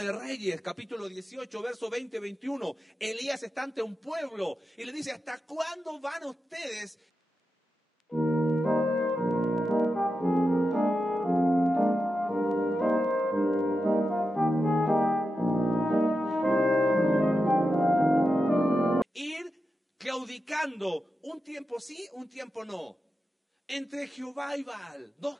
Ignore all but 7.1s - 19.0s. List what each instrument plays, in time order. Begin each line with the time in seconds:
8.12 tuba D#2, cornet A#4
8.64 euphonium G3, french horn A#3, flugelhorn D#4, cornet C5
9.16 tuba A#1, cornet A#4
9.68 euphonium G3, french horn A#3, flugelhorn D#4
9.95 cornet G4
10.21 tuba F2, cornet G#4
10.47 cornet A#4
10.72 euphonium G#3, french horn A#3, flugelhorn D4, cornet G#4
11.24 tuba F2, cornet F4
11.75 euphonium G#3, french horn A#3, flugelhorn D4
12.29 tuba G2, cornet A#4
12.80 euphonium G3, french horn A#3, flugelhorn D#4, cornet C5
13.32 tuba G2, cornet A#4
13.83 euphonium G3, french horn A#3, flugelhorn D#4
14.10 cornet F4
14.35 tuba D#2, cornet G4
14.61 cornet G#4
14.86 euphonium G3, french horn A#3, flugelhorn D#4, cornet G4
15.38 tuba A#1, cornet D#4
15.90 euphonium G3, french horn A#3, flugelhorn D#4
16.43 tuba C2, euphonium G3, french horn C4, flugelhorn D#4, cornet C5
16.94 tuba G#1, euphonium F3, flugelhorn D4, french horn D#4
17.20 flugelhorn C4, cornet D#5
17.45 tuba G1, cornet G5
17.72 cornet F5
17.96 tuba F1, euphonium D#3, flugelhorn C4
18.22 euphonium G3, cornet D#5
18.48 tuba F1, euphonium A#3, french horn D4, flugelhorn F4, cornet D5
18.74 french horn C4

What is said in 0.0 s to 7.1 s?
de Reyes, capítulo 18, verso 20, 21. Elías está ante un pueblo y le dice, ¿hasta cuándo van ustedes